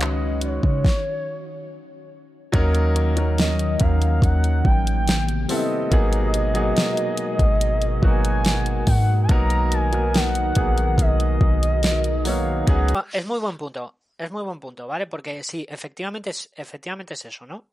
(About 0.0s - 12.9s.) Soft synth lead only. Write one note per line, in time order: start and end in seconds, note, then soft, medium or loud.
0.02 0.40 D#5 medium
0.44 2.08 C#5 medium
3.39 3.83 D#5 medium
3.81 4.25 F5 medium
4.24 4.65 F#5 loud
4.66 5.46 G5 loud
5.51 8.05 D#5 loud
8.04 8.88 G#5 loud
8.88 9.21 F#5 loud
9.23 9.32 A5 medium
9.31 9.75 A#5 loud
9.73 10.17 G#5 loud
10.16 11.02 F#5 loud
11.01 12.29 D#5 loud
12.27 12.69 F5 medium
12.69 12.95 F#5 loud